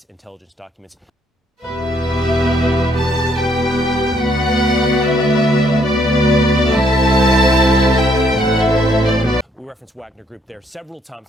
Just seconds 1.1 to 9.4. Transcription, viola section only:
1.65 3.33 B3 soft
1.65 3.33 G4 soft
3.37 4.19 B3 soft
3.37 4.19 G4 soft
4.20 5.82 B3 soft
4.20 5.82 F#4 soft
5.85 6.71 B3 soft
5.85 6.71 F#4 soft
6.73 8.38 C4 medium
6.73 8.39 E4 medium
8.40 9.24 C4 soft
8.40 9.24 E4 soft
9.26 9.41 F#3 soft
9.26 9.41 B3 soft

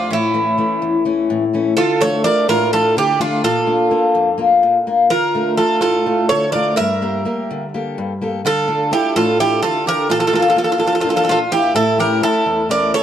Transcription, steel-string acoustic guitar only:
0.11 0.57 A2 medium
0.34 0.57 E3 soft
0.34 0.57 A3 soft
0.34 0.57 C#4 medium
0.58 0.96 E3 soft
0.58 0.96 A3 soft
0.58 0.96 C#4 medium
0.82 1.28 E2 medium
1.05 1.44 E3 soft
1.05 1.43 A3 soft
1.05 1.44 C#4 medium
1.30 1.76 A2 medium
1.54 1.72 E3 soft
1.54 1.73 A3 soft
1.54 1.73 C#4 medium
1.77 2.23 D3 medium
2.01 2.24 A3 soft
2.01 2.24 D4 soft
2.01 2.25 F4 medium
2.25 2.63 A3 soft
2.25 2.63 D4 soft
2.25 2.63 F4 soft
2.48 2.94 A2 medium
2.72 3.10 A3 soft
2.72 3.11 D4 soft
2.72 3.11 F4 soft
2.97 3.42 D3 medium
3.19 3.38 A3 soft
3.19 3.39 D4 soft
3.19 3.39 F4 medium
3.44 3.90 A#2 medium
3.67 3.90 A#3 soft
3.67 3.90 D4 soft
3.67 3.90 F4 soft
3.91 4.29 A#3 soft
3.91 4.29 D4 soft
3.91 4.29 F4 medium
4.15 4.61 F2 medium
4.38 4.76 A#3 soft
4.38 4.77 D4 soft
4.38 4.77 F4 medium
4.63 5.09 A#2 medium
4.87 5.06 A#3 soft
4.87 5.06 D4 soft
4.87 5.06 F4 soft
5.12 5.57 D3 medium
5.35 5.57 A3 medium
5.35 5.58 D4 soft
5.35 5.58 F4 soft
5.59 5.96 A3 soft
5.59 5.96 D4 soft
5.59 5.97 F4 soft
5.83 6.28 A2 medium
6.06 6.44 A3 soft
6.06 6.44 D4 soft
6.06 6.44 F4 soft
6.31 6.77 D3 medium
6.54 6.73 A3 soft
6.54 6.73 D4 soft
6.54 6.74 F4 medium
6.79 7.24 G2 medium
7.02 7.24 A#3 soft
7.02 7.25 G4 soft
7.02 7.25 A#4 medium
7.25 7.63 A#3 soft
7.25 7.63 G4 soft
7.25 7.64 A#4 medium
7.51 7.96 D3 medium
7.74 8.12 A#3 soft
7.74 8.12 G4 soft
7.74 8.12 A4 soft
7.98 8.43 G2 medium
8.21 8.40 A#3 soft
8.21 8.40 G4 soft
8.21 8.41 A4 soft
8.45 8.90 D3 medium
8.68 8.90 D4 soft
8.68 8.91 F4 soft
8.68 8.91 A4 medium
8.91 9.29 D4 medium
8.91 9.30 F4 soft
8.91 9.30 A4 soft
9.16 9.62 A2 medium
9.39 9.77 D4 soft
9.39 9.78 F4 soft
9.39 9.78 A4 soft
9.63 10.09 D3 medium
9.86 10.05 D4 soft
9.86 10.05 F4 soft
9.86 10.05 A4 medium
10.09 10.56 A#2 medium
10.33 10.55 A#3 soft
10.33 10.55 D4 soft
10.33 10.55 F4 medium
10.56 10.95 A#3 soft
10.56 10.95 D4 soft
10.56 10.95 F4 soft
10.80 11.27 F2 medium
11.04 11.43 A#3 soft
11.04 11.43 D4 soft
11.04 11.43 F4 soft
11.28 11.74 A#2 medium
11.51 11.71 A#3 soft
11.51 11.71 D4 soft
11.51 11.71 F4 soft
11.75 12.21 A2 medium
11.98 12.20 A3 soft
11.98 12.20 C#4 soft
11.98 12.21 E4 medium
12.21 12.60 A3 soft
12.21 12.60 C#4 soft
12.21 12.61 E4 soft
12.46 12.93 E2 medium
12.69 13.02 A3 soft
12.69 13.02 C#4 soft
12.69 13.02 E4 medium
12.94 13.02 A2 medium

